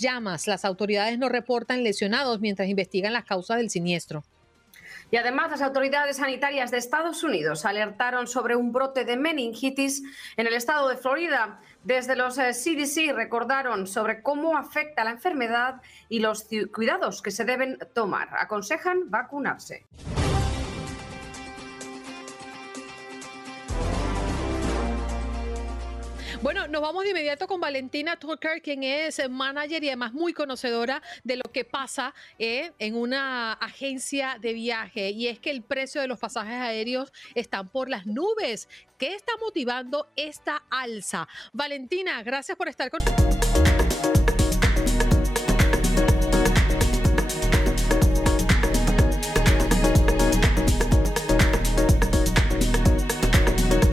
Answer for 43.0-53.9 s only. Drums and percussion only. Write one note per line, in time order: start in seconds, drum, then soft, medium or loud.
43.07 cross-stick medium
43.07 closed hi-hat medium
43.07 high bongo medium
43.07 shaker soft
43.18 kick loud
43.18 closed hi-hat soft
43.18 shaker medium
43.31 low bongo medium
43.31 shaker soft
43.42 cross-stick medium
43.42 open hi-hat medium
43.42 shaker medium
43.55 closed hi-hat medium
43.55 shaker medium
43.66 kick loud
43.66 clap loud
43.66 closed hi-hat soft
43.66 low bongo medium
43.66 shaker medium
43.79 cross-stick medium
43.79 high bongo loud
43.79 shaker medium
43.90 open hi-hat medium
43.90 high bongo medium
43.90 shaker medium
44.04 closed hi-hat medium
44.04 shaker medium
44.15 kick loud
44.15 closed hi-hat soft
44.15 shaker medium
44.28 cross-stick loud
44.28 low bongo medium
44.28 shaker medium
44.39 kick medium
44.39 open hi-hat medium
44.39 muted conga medium
44.39 high conga medium
44.39 shaker medium
44.51 closed hi-hat medium
44.51 low conga loud
44.51 shaker medium
44.63 kick loud
44.63 cross-stick medium
44.63 clap loud
44.63 closed hi-hat soft
44.63 low bongo medium
44.63 high conga medium
44.63 shaker medium
44.76 muted conga soft
44.76 shaker medium
44.86 open hi-hat medium
44.86 high conga loud
44.86 shaker medium
45.00 cross-stick medium
45.00 closed hi-hat medium
45.00 shaker soft
45.11 kick loud
45.11 closed hi-hat soft
45.11 low bongo medium
45.11 muted conga medium
45.11 high conga loud
45.11 shaker medium
45.25 shaker medium
45.36 cross-stick medium
45.36 open hi-hat medium
45.36 shaker medium
45.48 closed hi-hat medium
45.48 high bongo loud
45.48 low bongo loud
45.48 muted conga soft
45.48 shaker medium
45.60 kick loud
45.60 clap medium
45.60 closed hi-hat soft
45.60 shaker medium
45.73 cross-stick loud
45.73 high bongo loud
45.73 shaker medium
45.84 open hi-hat medium
45.84 high conga loud
45.84 low conga loud
45.84 shaker medium
45.97 closed hi-hat medium
45.97 low bongo medium
45.97 muted conga soft
45.97 shaker medium
46.08 kick loud
46.08 cross-stick medium
46.08 closed hi-hat soft
46.08 low conga medium
46.08 shaker loud
46.22 shaker medium
46.33 open hi-hat medium
46.33 low bongo loud
46.33 muted conga soft
46.33 high conga medium
46.33 shaker medium
46.45 cross-stick loud
46.45 closed hi-hat medium
46.45 low conga medium
46.45 shaker loud
46.57 kick loud
46.57 clap loud
46.57 closed hi-hat soft
46.57 shaker medium
46.69 muted conga soft
46.69 shaker medium
46.80 kick medium
46.80 cross-stick medium
46.80 open hi-hat medium
46.80 low bongo medium
46.80 high conga loud
46.80 shaker medium
46.93 closed hi-hat medium
46.93 high bongo medium
46.93 shaker medium
47.04 kick loud
47.04 closed hi-hat soft
47.04 muted conga medium
47.04 high conga loud
47.04 shaker medium
47.18 cross-stick loud
47.18 low bongo loud
47.18 shaker medium
47.29 open hi-hat medium
47.29 shaker medium
47.42 closed hi-hat medium
47.42 muted conga soft
47.42 shaker medium
47.53 kick loud
47.53 cross-stick medium
47.53 clap medium
47.53 closed hi-hat soft
47.53 shaker loud
47.66 high bongo loud
47.66 low bongo medium
47.66 high conga medium
47.66 shaker medium
47.78 open hi-hat medium
47.78 shaker medium
47.91 cross-stick medium
47.91 closed hi-hat medium
47.91 muted conga medium
47.91 shaker medium
48.02 kick loud
48.02 closed hi-hat soft
48.02 low bongo loud
48.02 shaker loud
48.15 shaker medium
48.26 kick medium
48.26 cross-stick medium
48.26 open hi-hat medium
48.26 muted conga medium
48.26 high conga medium
48.26 shaker medium
48.39 closed hi-hat medium
48.39 low conga medium
48.39 shaker loud
48.50 kick loud
48.50 clap loud
48.50 closed hi-hat soft
48.50 low bongo medium
48.50 high conga medium
48.50 shaker medium
48.63 cross-stick loud
48.63 muted conga soft
48.63 shaker medium
48.74 open hi-hat medium
48.74 high conga loud
48.74 shaker loud
48.87 closed hi-hat medium
48.87 low bongo loud
48.87 shaker medium
48.98 kick loud
48.98 cross-stick medium
48.98 closed hi-hat soft
48.98 muted conga medium
48.98 high conga loud
48.98 shaker medium
49.12 shaker medium
49.23 open hi-hat medium
49.23 shaker loud
49.36 cross-stick loud
49.36 closed hi-hat medium
49.36 high bongo loud
49.36 low bongo medium
49.36 muted conga soft
49.36 shaker medium
49.47 kick loud
49.47 clap loud
49.47 closed hi-hat soft
49.47 shaker medium
49.60 high bongo loud
49.60 shaker medium
49.71 cross-stick medium
49.71 open hi-hat medium
49.71 low bongo loud
49.71 high conga medium
49.71 low conga loud
49.71 shaker medium
49.84 closed hi-hat medium
49.84 muted conga soft
49.84 shaker medium
49.95 kick loud
49.95 closed hi-hat soft
49.95 low conga medium
49.95 shaker loud
50.08 cross-stick medium
50.08 shaker medium
50.19 open hi-hat medium
50.19 low bongo medium
50.19 muted conga soft
50.19 high conga medium
50.19 shaker medium
50.32 closed hi-hat medium
50.32 low conga medium
50.32 shaker loud
50.44 kick loud
50.44 cross-stick medium
50.44 clap loud
50.44 closed hi-hat soft
50.44 high conga medium
50.44 shaker medium
50.57 low bongo medium
50.57 muted conga soft
50.57 shaker medium
50.67 kick medium
50.67 open hi-hat medium
50.67 high conga loud
50.67 shaker loud
50.80 cross-stick medium
50.80 closed hi-hat medium
50.80 high bongo medium
50.80 shaker medium
50.91 kick loud
50.91 closed hi-hat soft
50.91 muted conga soft
50.91 high conga loud
50.91 shaker medium
51.05 low bongo medium
51.05 shaker medium
51.16 cross-stick medium
51.16 open hi-hat medium
51.16 shaker medium
51.28 closed hi-hat medium
51.28 muted conga soft
51.28 shaker medium
51.40 kick loud
51.40 clap loud
51.40 closed hi-hat soft
51.40 low bongo loud
51.40 shaker medium
51.53 cross-stick medium
51.53 high bongo loud
51.53 high conga medium
51.53 shaker medium
51.65 open hi-hat medium
51.65 shaker loud
51.78 closed hi-hat medium
51.78 muted conga soft
51.78 shaker medium
51.89 kick loud
51.89 closed hi-hat soft
51.89 shaker medium
52.02 cross-stick medium
52.02 low bongo medium
52.02 shaker medium
52.13 kick medium
52.13 open hi-hat medium
52.13 muted conga medium
52.13 high conga medium
52.13 shaker medium
52.26 closed hi-hat medium
52.26 low conga medium
52.26 shaker medium
52.37 kick loud
52.37 cross-stick medium
52.37 clap loud
52.37 closed hi-hat soft
52.37 low bongo loud
52.37 high conga medium
52.37 shaker medium
52.50 muted conga soft
52.50 shaker medium
52.61 open hi-hat medium
52.61 high conga loud
52.61 shaker medium
52.74 cross-stick medium
52.74 closed hi-hat medium
52.74 shaker medium
52.85 kick loud
52.85 closed hi-hat soft
52.85 low bongo medium
52.85 muted conga medium
52.85 high conga loud
52.85 shaker medium
52.99 shaker medium
53.10 cross-stick medium
53.10 open hi-hat medium
53.10 shaker loud
53.23 closed hi-hat medium
53.23 high bongo loud
53.23 low bongo medium
53.23 shaker medium
53.34 kick loud
53.34 clap loud
53.34 closed hi-hat soft
53.34 shaker medium
53.47 cross-stick medium
53.47 high bongo loud
53.47 shaker medium
53.58 open hi-hat medium
53.58 high conga medium
53.58 low conga loud
53.58 shaker medium
53.71 closed hi-hat medium
53.71 low bongo medium
53.71 muted conga soft
53.71 shaker soft
53.82 kick loud
53.82 cross-stick medium
53.82 closed hi-hat soft
53.82 low conga medium
53.82 shaker medium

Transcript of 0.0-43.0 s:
llamas. Las autoridades no reportan lesionados mientras investigan las causas del siniestro. Y además, las autoridades sanitarias de Estados Unidos alertaron sobre un brote de meningitis en el estado de Florida. Desde los CDC eh, recordaron sobre cómo afecta la enfermedad y los cuidados que se deben tomar. Aconsejan vacunarse. Bueno, nos vamos de inmediato con Valentina Tucker, quien es manager y además muy conocedora de lo que pasa eh, en una agencia de viaje. Y es que el precio de los pasajes aéreos están por las nubes. ¿Qué está motivando esta alza? Valentina, gracias por estar con